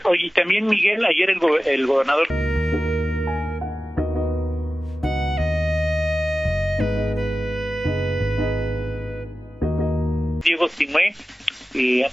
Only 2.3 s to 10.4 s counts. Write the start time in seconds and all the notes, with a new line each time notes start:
Already playing: C#2 D#3 A#3 D#4 F#4 A#4 D#5
2.56 D#2
2.72 A#3 D#4 F#4 A#4
3.27 G#5
3.61 F#5
3.96 D#2 D#3 B3 D#4 F#4 D#5
4.14 B3 D#4 F#4 D#5
5.03 C#2 B3 D#4 F#4 D#5 F#5
5.38 D#2 D#5
6.45 F#1
6.78 G#1 G#2 B3 D#4 G#4 B4 D#5
6.95 B3 D#4 G#4 D#5
7.16 B4
7.84 F#1 B3 D#4 G#4 D#5
8.20 G#1
8.37 B3 D#4 G#4 D#5
9.61 D#2 D#3 A#3 D#4 F#4 D#5
9.78 A#3 D#4 F#4 D#5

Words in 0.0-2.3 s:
Oye, también Miguel, ayer el, go el gobernador